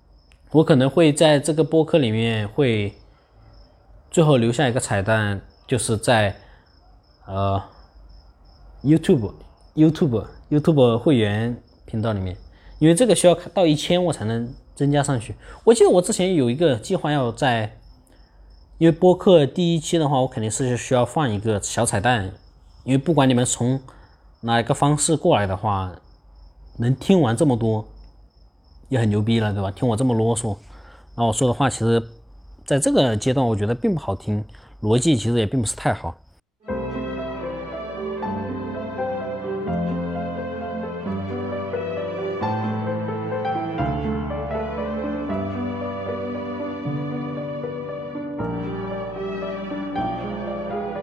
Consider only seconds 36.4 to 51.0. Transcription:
36.67 38.19 C2 soft
36.67 37.02 A3 soft
36.67 37.42 C5 soft
36.67 37.38 E5 soft
36.95 37.34 C4 soft
37.05 37.43 G3 soft
37.18 37.58 E5 soft
37.41 37.82 E3 soft
37.41 37.85 C5 soft
37.41 38.22 D5 soft
37.72 38.14 E5 soft
37.82 38.95 A3 soft
37.97 38.39 G4 soft
38.22 38.64 G2 soft
38.22 39.65 C5 soft
38.22 38.93 A5 soft
38.49 38.88 C4 soft
38.75 39.12 E5 soft
38.96 39.31 G3 soft
38.96 39.36 C5 soft
38.96 39.64 G5 soft
39.20 39.58 E5 soft
39.32 39.67 G3 soft
39.44 39.68 G4 soft
39.67 41.02 F2 soft
39.67 40.00 A3 soft
39.67 41.03 C5 soft
39.67 40.13 F5 soft
39.90 40.27 C4 soft
40.02 41.04 A3 soft
40.15 40.51 F5 soft
40.37 40.74 C5 soft
40.61 40.98 F5 soft
40.83 41.06 A4 soft
41.05 42.38 G2 soft
41.05 41.74 G3 soft
41.05 41.74 D5 soft
41.30 41.66 B3 soft
41.52 41.88 D5 soft
41.73 42.42 F3 soft
41.73 42.10 B4 soft
41.73 42.08 E5 soft
41.97 42.33 D5 soft
42.07 42.41 D5 soft
42.18 42.42 G4 soft
42.41 43.75 A2 soft
42.41 43.77 E3 soft
42.41 42.76 C5 soft
42.41 43.41 A5 medium
42.64 43.01 A3 soft
42.76 44.52 A4 soft
42.87 43.24 C5 soft
43.08 43.46 A4 soft
43.31 43.70 C5 soft
43.45 43.78 G5 medium
43.55 43.79 E4 soft
43.78 45.23 D2 soft
43.78 44.14 A3 soft
43.78 44.47 F5 medium
44.05 44.43 A3 soft
44.15 45.26 A3 soft
44.30 44.68 D5 soft
44.51 44.93 A4 soft
44.51 44.90 B4 soft
44.51 45.23 E5 medium
44.78 45.18 D5 soft
44.90 45.28 C5 soft
45.04 45.29 D4 soft
45.29 46.80 G2 soft
45.29 48.14 B3 soft
45.29 48.15 D5 soft
45.29 46.03 E5 soft
45.55 45.96 B3 soft
45.81 46.05 D5 soft
46.06 46.49 B4 soft
46.06 46.33 D5 soft
46.35 46.75 D5 soft
46.60 47.00 D4 soft
46.85 47.26 D3 soft
47.11 47.52 B3 soft
47.37 47.78 D5 soft
47.63 48.04 B4 soft
47.89 48.29 D5 soft
48.15 48.40 D4 soft
48.38 49.92 A#1 soft
48.38 49.11 G3 soft
48.38 49.91 A#4 soft
48.38 49.11 D5 soft
48.66 49.05 G3 soft
48.91 49.31 D5 soft
49.14 49.94 G3 soft
49.14 49.58 G4 soft
49.14 49.55 E5 soft
49.42 49.85 D5 soft
49.54 49.94 D5 soft
49.71 49.97 D4 soft
49.95 51.02 B1 soft
49.95 50.67 F3 soft
49.95 50.68 D5 soft
49.95 50.65 G5 medium
50.24 50.61 G#3 soft
50.47 50.84 D5 soft
50.68 51.02 G#3 soft
50.68 51.02 G#4 soft
50.68 51.02 B4 soft
50.68 51.02 F5 soft
50.96 51.02 D5 soft

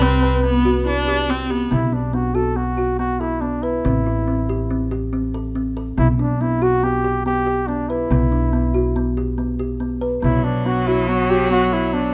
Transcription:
0.00 1.68 C2 medium
0.00 0.12 C4 medium
0.00 0.44 C4 medium
0.00 1.25 B4 loud
0.23 0.34 B4 medium
0.44 0.55 B3 medium
0.44 0.84 B3 medium
0.44 frame drum soft
0.65 0.76 F#4 medium
0.65 frame drum soft
0.86 1.31 D4 medium
0.86 0.97 E4 medium
0.86 frame drum soft
1.08 1.19 G4 medium
1.29 1.40 C4 medium
1.29 1.52 C4 medium
1.50 1.72 B3 medium
1.50 1.61 G4 medium
1.50 frame drum soft
1.71 3.81 B1 medium
1.71 1.82 B3 medium
1.71 1.95 E4 medium
1.71 frame drum medium
1.92 2.04 D4 medium
1.92 2.16 D4 medium
2.13 2.25 B3 medium
2.13 2.36 F#4 medium
2.35 2.46 F#4 medium
2.35 2.58 A4 medium
2.56 2.67 B3 medium
2.56 2.98 F#4 medium
2.77 2.89 F#4 medium
2.77 frame drum soft
2.99 3.10 B3 medium
2.99 3.21 F#4 medium
3.20 3.42 E4 medium
3.20 3.32 A4 medium
3.41 3.53 B3 medium
3.41 3.64 D4 medium
3.41 frame drum soft
3.63 4.91 E4 medium
3.63 3.74 B4 medium
3.85 5.94 A1 medium
3.85 3.96 C4 medium
3.85 frame drum medium
4.06 4.17 E4 medium
4.28 4.38 C4 medium
4.49 4.60 G4 medium
4.70 4.81 C4 medium
4.91 5.02 G4 medium
4.91 frame drum soft
5.13 5.24 C4 medium
5.34 5.45 A4 medium
5.55 5.66 C4 medium
5.55 frame drum soft
5.77 5.88 A4 medium
5.97 8.07 B1 medium
5.97 6.09 B3 medium
5.97 6.08 E4 medium
5.97 frame drum medium
6.19 6.30 D4 medium
6.19 6.43 D4 medium
6.41 6.52 B3 medium
6.41 6.64 E4 medium
6.62 6.73 F#4 medium
6.62 6.85 F#4 medium
6.83 6.94 B3 medium
6.83 7.25 G4 loud
7.04 7.15 G4 medium
7.04 frame drum soft
7.26 7.37 B3 medium
7.26 7.69 G4 medium
7.46 7.58 G4 medium
7.68 7.79 B3 medium
7.68 7.90 D4 medium
7.68 frame drum soft
7.89 9.17 E4 medium
7.89 8.01 B4 medium
8.10 10.19 B1 medium
8.10 8.22 B3 medium
8.10 frame drum medium
8.32 8.43 D4 medium
8.32 frame drum soft
8.53 8.64 B3 medium
8.74 8.85 F#4 medium
8.96 9.07 B3 medium
9.17 9.28 G4 medium
9.17 frame drum soft
9.38 9.49 B3 medium
9.38 frame drum soft
9.59 9.70 G4 medium
9.59 frame drum soft
9.80 9.91 B3 medium
10.01 10.13 B4 medium
10.22 12.14 B1 medium
10.22 12.14 F#3 medium
10.22 10.34 B3 medium
10.22 10.46 E4 medium
10.22 frame drum medium
10.44 10.68 D4 medium
10.44 10.55 D4 medium
10.66 10.77 B3 medium
10.66 10.89 F#4 medium
10.87 11.09 E4 medium
10.87 10.98 F#4 medium
11.08 11.20 B3 medium
11.08 11.31 F#4 medium
11.30 11.41 F#4 medium
11.30 11.51 G4 medium
11.30 frame drum soft
11.51 11.62 B3 medium
11.51 11.75 F#4 medium
11.72 11.95 E4 medium
11.72 11.83 A4 medium
11.93 12.04 B3 medium
11.93 12.14 D4 medium
11.93 frame drum soft

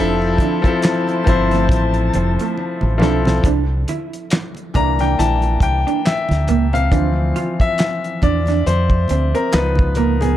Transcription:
0.00 0.36 F1 loud
0.00 0.55 F3 loud
0.00 0.56 C4 medium
0.00 0.14 D4 medium
0.00 0.57 E4 loud
0.00 3.40 E4 medium
0.00 0.57 A4 loud
0.00 3.40 C5 medium
0.00 3.40 E5 loud
0.00 3.40 A5 medium
0.22 muted conga soft
0.38 0.58 D4 medium
0.38 kick medium
0.38 closed hi-hat medium
0.38 high conga medium
0.62 1.19 F3 loud
0.62 1.20 C4 medium
0.62 1.20 E4 medium
0.62 kick medium
0.62 closed hi-hat soft
0.67 1.21 A4 loud
0.82 muted clean electric guitar stroke soft
0.82 snare loud
0.82 clap medium
0.82 closed hi-hat loud
1.07 closed hi-hat soft
1.07 muted conga soft
1.24 1.67 G1 medium
1.24 2.83 F3 medium
1.24 2.84 C4 medium
1.24 2.85 E4 medium
1.24 kick medium
1.24 closed hi-hat medium
1.24 low conga medium
1.29 1.45 E4 medium
1.29 2.85 C5 loud
1.51 1.65 A3 medium
1.51 snare soft
1.51 closed hi-hat soft
1.51 high conga soft
1.69 2.09 A1 loud
1.69 muted clean electric guitar stroke soft
1.69 kick loud
1.69 closed hi-hat loud
1.69 high conga medium
1.94 closed hi-hat soft
2.14 2.36 F1 medium
2.14 2.32 C4 medium
2.14 closed hi-hat medium
2.14 high conga medium
2.39 2.53 A3 medium
2.39 closed hi-hat soft
2.57 muted clean electric guitar stroke soft
2.57 muted conga soft
2.81 3.01 A1 medium
2.81 high conga medium
2.98 3.40 B1 medium
2.98 3.39 F3 medium
2.98 3.39 C4 medium
2.98 3.18 D4 medium
2.98 3.40 E4 medium
2.98 low conga medium
3.02 3.41 A4 medium
3.02 snare medium
3.25 3.40 C4 medium
3.25 snare loud
3.25 low conga medium
3.43 3.84 C2 loud
3.43 3.62 D4 medium
3.43 kick loud
3.43 closed hi-hat medium
3.43 muted conga soft
3.88 4.06 E4 medium
3.88 closed hi-hat medium
3.88 high conga medium
4.13 closed hi-hat soft
4.30 muted clean electric guitar stroke soft
4.30 snare loud
4.30 clap medium
4.30 closed hi-hat medium
4.55 closed hi-hat soft
4.55 muted conga soft
4.74 5.14 C2 medium
4.74 6.87 E3 soft
4.74 6.88 A#3 medium
4.74 4.92 D4 medium
4.74 6.88 D4 medium
4.74 5.01 A#5 loud
4.74 kick medium
4.74 closed hi-hat medium
4.74 low conga medium
4.99 5.13 D4 medium
4.99 5.19 G5 medium
4.99 snare soft
4.99 closed hi-hat soft
4.99 high conga soft
5.19 5.58 A#1 medium
5.19 5.36 E4 medium
5.19 5.63 A5 medium
5.19 closed hi-hat medium
5.19 muted conga soft
5.19 high conga medium
5.42 closed hi-hat soft
5.42 muted conga soft
5.60 5.84 C2 medium
5.60 6.07 G5 medium
5.60 muted clean electric guitar stroke soft
5.60 kick medium
5.60 closed hi-hat medium
5.60 high conga medium
5.87 5.99 D4 medium
5.87 closed hi-hat soft
6.05 6.76 E5 medium
6.05 muted clean electric guitar stroke soft
6.05 snare loud
6.05 clap medium
6.05 closed hi-hat medium
6.05 muted conga soft
6.29 6.47 D2 medium
6.29 snare soft
6.29 closed hi-hat soft
6.29 muted conga soft
6.29 high conga medium
6.48 6.88 C#2 medium
6.48 6.66 A#3 medium
6.48 closed hi-hat medium
6.48 low conga medium
6.73 6.86 C4 medium
6.73 7.63 F5 medium
6.73 closed hi-hat soft
6.73 low conga medium
6.91 7.31 D2 medium
6.91 8.19 E3 medium
6.91 8.18 F3 medium
6.91 8.18 C4 medium
6.91 7.09 D4 medium
6.91 kick loud
6.91 closed hi-hat medium
7.36 7.53 F4 medium
7.36 closed hi-hat medium
7.36 high conga medium
7.60 8.24 E5 medium
7.60 kick medium
7.60 closed hi-hat soft
7.78 muted clean electric guitar stroke soft
7.78 snare loud
7.78 clap medium
7.78 closed hi-hat medium
8.04 closed hi-hat soft
8.22 8.62 E2 medium
8.22 8.40 D4 medium
8.22 8.67 D5 medium
8.22 kick medium
8.22 closed hi-hat medium
8.22 low conga medium
8.46 8.61 D4 medium
8.46 snare soft
8.46 closed hi-hat soft
8.46 high conga soft
8.66 9.06 F2 medium
8.66 9.31 C5 medium
8.66 muted clean electric guitar stroke soft
8.66 closed hi-hat medium
8.66 high conga medium
8.90 kick medium
8.90 muted conga soft
9.08 9.32 D2 medium
9.08 9.27 C4 medium
9.08 closed hi-hat medium
9.08 high conga medium
9.35 9.47 C4 medium
9.35 9.52 A#4 medium
9.35 closed hi-hat soft
9.52 10.36 C#2 medium
9.52 10.35 F3 medium
9.52 10.36 B3 medium
9.52 10.36 D#4 medium
9.52 9.93 B4 medium
9.52 muted clean electric guitar stroke soft
9.52 snare loud
9.52 clap medium
9.52 closed hi-hat medium
9.52 muted conga soft
9.75 kick loud
9.75 high conga medium
9.95 10.14 A#3 medium
9.95 10.22 A#4 medium
9.95 closed hi-hat medium
9.95 low conga medium
10.21 10.35 B3 medium
10.21 10.36 G#4 medium
10.21 closed hi-hat medium
10.21 low conga medium

